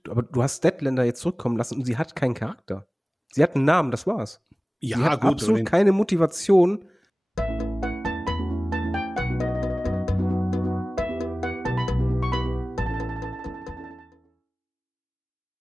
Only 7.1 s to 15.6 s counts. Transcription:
7.38 A1 E5, cowbell
7.48 A3 C#4 E4
7.59 A3 C#4 E4, cowbell
7.82 A3 C#4 E4 F#5, cowbell
8.04 E2 A3 C#4 E4 A5, cowbell
8.27 E2 B5, cowbell
8.39 A3 C#4 F#4
8.50 A3 C#4 E4
8.72 A3 C#4 E4 A5, cowbell
8.84 A3 C#4 E4
8.94 G5
9.16 B1 F#5, cowbell
9.29 B3 D#4 F#4
9.39 B3 D#4 F#4 D#5, cowbell
9.48 D#5
9.55 D#5
9.62 B3 D#4 F#4 D#5, cowbell
9.70 D#5
9.78 D#5
9.84 F#2 B3 D#4 F#4 D#5, cowbell
9.93 D#5
10.08 F#2, cowbell
10.18 B3 D#4 F#4
10.29 B3 D#4 F#4
10.52 B3 D#4 F#4, cowbell
10.64 B3 D#4 F#4
10.98 E2 E5, cowbell
11.09 B3 E4 G4
11.19 B3 E4 G4, cowbell
11.42 B3 E4 G4 F#5, cowbell
11.65 B1 B3 E4 G4 A5, cowbell
11.77 B5
11.88 B1, cowbell
11.98 B3 E4 G4
12.09 B3 E4 G4
12.23 C#6
12.32 B3 E4 G4 B5, cowbell
12.44 B3 E4 G4
12.78 A1 A5, cowbell
12.86 C#4 E4 A5
12.91 A4 A5
12.99 C#4 E4 A4 A5, cowbell
13.09 A5
13.16 A5
13.22 C#4 E4 A4 A5, cowbell
13.33 A5
13.39 A5
13.44 E2 C#4 E4 A4 A5, cowbell
13.54 A5
13.62 A5
13.67 E2 A5, cowbell
13.77 C#4 E4 A4 A5
13.84 A5
13.89 C#4 E4 A4 A5
13.99 A5
14.12 C#4 E4 A4, cowbell
14.24 C#4 E4 A4

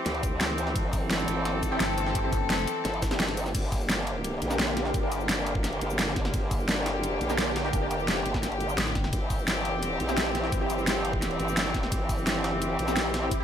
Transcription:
Already playing: E3 C4 G4
0.06 D2, snare, closed hi-hat, ride
0.15 ride
0.23 kick, closed hi-hat, ride, cabasa
0.41 snare, closed hi-hat, ride
0.49 snare
0.58 closed hi-hat, ride, cabasa
0.67 snare
0.76 G1 A4, kick, closed hi-hat, ride
0.93 kick, closed hi-hat, open hi-hat, cabasa
1.10 G1, snare, closed hi-hat, ride
1.19 cabasa
1.28 G1, closed hi-hat, ride, cabasa
1.45 snare, closed hi-hat, ride
1.63 kick, closed hi-hat, ride, cabasa
1.72 C4 E4 G4
1.80 G1, snare, closed hi-hat, ride
1.98 closed hi-hat, ride, cabasa
2.06 C4 E4 G4, snare
2.15 kick, closed hi-hat, ride
2.24 C4 E4 G4
2.33 kick, closed hi-hat, ride, cabasa
2.41 F#1
2.50 snare, closed hi-hat, ride
2.59 cabasa
2.67 closed hi-hat, ride, cabasa
2.85 G1, snare, closed hi-hat, ride
2.94 ride
3.02 kick, snare, closed hi-hat, ride, cabasa
3.11 C4 E4 G4, snare, ride, cabasa
3.20 snare, closed hi-hat, ride
3.29 snare, ride
3.37 closed hi-hat, open hi-hat, cabasa
3.46 snare, cabasa
3.55 G1 D3 A#3 G4, kick, closed hi-hat, crash, ride, cabasa
3.72 kick, closed hi-hat, open hi-hat, cabasa
3.81 cabasa
3.90 snare, closed hi-hat, ride, cabasa
4.07 closed hi-hat, ride
4.24 closed hi-hat, ride, cabasa
4.42 A#1, closed hi-hat, ride, cabasa
4.51 A#3 D4 G4, snare, cabasa
4.59 snare, closed hi-hat, ride, cabasa
4.77 snare, closed hi-hat, ride
4.85 A#3 D4 G4, snare
4.94 G1, kick, closed hi-hat, ride, cabasa
5.03 A#3 D4 G4
5.12 closed hi-hat, ride, cabasa
5.20 cabasa
5.29 snare, closed hi-hat, ride, cabasa
5.46 closed hi-hat, ride
5.55 F#1, kick
5.64 snare, closed hi-hat, ride, cabasa
5.73 ride
5.81 G1, closed hi-hat, ride, cabasa
5.90 cabasa
5.99 snare, closed hi-hat, ride, cabasa
6.08 snare
6.16 kick, snare, closed hi-hat, ride
6.25 snare
6.34 G1, kick, closed hi-hat, ride, cabasa
6.51 kick, closed hi-hat, open hi-hat, cabasa
6.60 cabasa
6.69 snare, closed hi-hat, ride, cabasa
6.86 snare, closed hi-hat, ride
6.95 F#1
7.04 closed hi-hat, ride, cabasa
7.21 A#1, closed hi-hat, ride, cabasa
7.30 A#3 D4 G4, snare, cabasa
7.38 snare, closed hi-hat, ride, cabasa
7.56 snare, closed hi-hat, ride
7.65 A#3 D4 G4, snare
7.73 F1, kick, closed hi-hat, ride, cabasa
7.82 A#3 D4 G4
7.91 closed hi-hat, ride, cabasa
7.99 cabasa
8.08 snare, closed hi-hat, ride, cabasa
8.26 G1, closed hi-hat, ride
8.34 kick, snare
8.43 snare, closed hi-hat, ride, cabasa
8.52 ride
8.60 closed hi-hat, ride, cabasa
8.69 cabasa
8.78 A1, snare, closed hi-hat, ride, cabasa
8.87 snare, cabasa
8.95 kick, snare, closed hi-hat, ride
9.04 snare
9.13 G1 E3 C4, kick, closed hi-hat, ride, cabasa
9.30 kick, closed hi-hat, open hi-hat, cabasa
9.39 cabasa
9.48 snare, closed hi-hat, ride, cabasa
9.65 closed hi-hat, ride
9.83 closed hi-hat, ride, cabasa
10.00 A#1, closed hi-hat, ride, cabasa
10.09 C4 E4 G4, snare, cabasa
10.17 snare, closed hi-hat, ride, cabasa
10.35 snare, closed hi-hat, ride
10.44 C4 E4 G4, snare
10.52 G1, kick, closed hi-hat, ride, cabasa
10.61 C4 E4 G4
10.70 closed hi-hat, ride, cabasa
10.79 cabasa
10.87 snare, closed hi-hat, ride, cabasa
11.05 closed hi-hat, ride
11.13 kick
11.22 snare, closed hi-hat, ride, cabasa
11.31 ride
11.40 G1, closed hi-hat, ride, cabasa
11.48 cabasa
11.57 snare, closed hi-hat, ride, cabasa
11.66 snare
11.74 kick, snare, closed hi-hat, ride
11.83 snare
11.92 G1, kick, closed hi-hat, ride, cabasa
12.09 kick, closed hi-hat, open hi-hat, cabasa
12.18 cabasa
12.27 snare, closed hi-hat, ride, cabasa
12.44 snare, closed hi-hat, ride
12.53 F#1
12.62 closed hi-hat, ride, cabasa
12.79 A#1, closed hi-hat, ride, cabasa
12.88 C4 E4 G4, snare, cabasa
12.96 snare, closed hi-hat, ride, cabasa
13.14 snare, closed hi-hat, ride
13.23 C4 E4 G4
13.31 kick, closed hi-hat, ride, cabasa
13.40 C4 E4 G4

